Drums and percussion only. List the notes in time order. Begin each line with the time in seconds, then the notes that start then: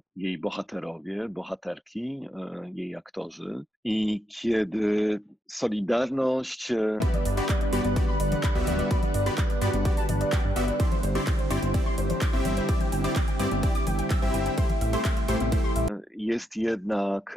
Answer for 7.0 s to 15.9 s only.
7.02 kick, closed hi-hat
7.14 closed hi-hat, low conga
7.25 open hi-hat
7.37 closed hi-hat
7.49 kick, clap, closed hi-hat
7.61 closed hi-hat
7.73 open hi-hat
7.85 closed hi-hat, high conga
7.96 kick, closed hi-hat
8.20 open hi-hat
8.32 closed hi-hat, low conga
8.43 kick, clap, closed hi-hat
8.67 open hi-hat, low conga
8.79 closed hi-hat
8.91 kick, closed hi-hat
9.03 closed hi-hat, low conga
9.14 open hi-hat
9.26 closed hi-hat
9.38 kick, clap, closed hi-hat
9.50 closed hi-hat
9.62 open hi-hat
9.73 closed hi-hat, high conga
9.85 kick, closed hi-hat
9.97 open hi-hat
10.09 open hi-hat, low conga
10.21 closed hi-hat
10.32 kick, clap, closed hi-hat
10.56 open hi-hat
10.68 closed hi-hat
10.80 kick, closed hi-hat, ride
10.92 closed hi-hat, low conga
11.03 open hi-hat
11.15 closed hi-hat
11.27 kick, clap, closed hi-hat, ride
11.39 closed hi-hat
11.51 open hi-hat
11.62 closed hi-hat, high conga
11.74 kick, closed hi-hat, ride
11.98 open hi-hat
12.10 closed hi-hat, low conga
12.21 kick, clap, closed hi-hat, ride
12.45 open hi-hat, low conga
12.57 closed hi-hat
12.69 kick, closed hi-hat, ride
12.81 closed hi-hat, low conga
12.92 open hi-hat
13.04 closed hi-hat
13.16 kick, clap, closed hi-hat, ride
13.28 closed hi-hat
13.39 open hi-hat
13.51 closed hi-hat, high conga
13.63 kick, closed hi-hat, ride
13.75 open hi-hat
13.87 open hi-hat, low conga
13.99 closed hi-hat
14.10 kick, clap, closed hi-hat, ride
14.34 open hi-hat
14.46 closed hi-hat
14.58 kick, closed hi-hat, ride
14.70 closed hi-hat, low conga
14.81 open hi-hat
14.93 closed hi-hat
15.05 kick, clap, closed hi-hat, ride
15.17 closed hi-hat
15.28 open hi-hat
15.40 closed hi-hat, high conga
15.52 kick, closed hi-hat, ride
15.76 open hi-hat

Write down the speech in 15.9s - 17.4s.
jest jednak